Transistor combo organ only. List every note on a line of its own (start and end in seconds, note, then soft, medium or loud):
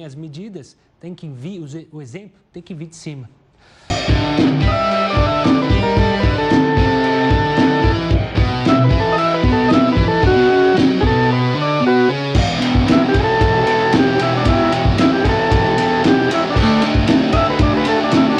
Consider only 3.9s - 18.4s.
4.68 4.71 D#5 medium
4.72 5.06 E5 loud
5.10 5.26 D5 medium
5.27 5.43 E5 medium
5.44 5.61 D5 medium
5.62 5.79 B4 medium
5.83 5.98 A#4 medium
5.99 6.15 A4 medium
6.20 6.34 B4 medium
6.38 7.91 A4 medium
8.69 8.83 E5 loud
8.84 9.00 B4 loud
9.00 9.17 A4 medium
9.12 9.16 D#5 medium
9.18 9.35 E5 loud
9.34 9.52 B4 loud
9.52 9.70 A4 medium
9.69 9.71 D#5 medium
9.73 9.89 E5 loud
9.92 10.07 B4 loud
10.08 10.24 A4 medium
10.26 10.76 F#4 loud
11.01 11.04 G#4 medium
11.07 11.30 A4 loud
11.33 11.57 B4 medium
11.62 11.84 D5 medium
11.87 12.09 F#4 loud
11.87 12.11 B4 loud
12.92 13.02 E4 loud
13.08 13.17 G4 medium
13.24 13.95 A4 loud
13.99 14.22 G4 medium
14.22 14.33 E4 medium
14.37 14.47 D4 medium
14.49 14.73 E4 medium
15.00 15.11 E4 loud
15.13 15.24 G4 medium
15.24 15.27 G#4 medium
15.29 16.03 A4 medium
16.09 16.31 G4 loud
16.34 16.44 E4 medium
16.50 16.59 D4 medium
16.63 16.83 A3 medium
16.63 16.85 D4 loud
17.33 17.36 D#5 medium
17.33 17.47 E5 loud
17.50 17.60 B4 medium
17.63 17.73 D5 medium
17.77 17.87 B4 medium
17.89 17.99 A4 loud
18.04 18.13 D4 medium
18.17 18.26 E4 medium
18.30 18.39 D4 medium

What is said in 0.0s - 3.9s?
As medidas têm que vir, o exemplo tem que vir de cima.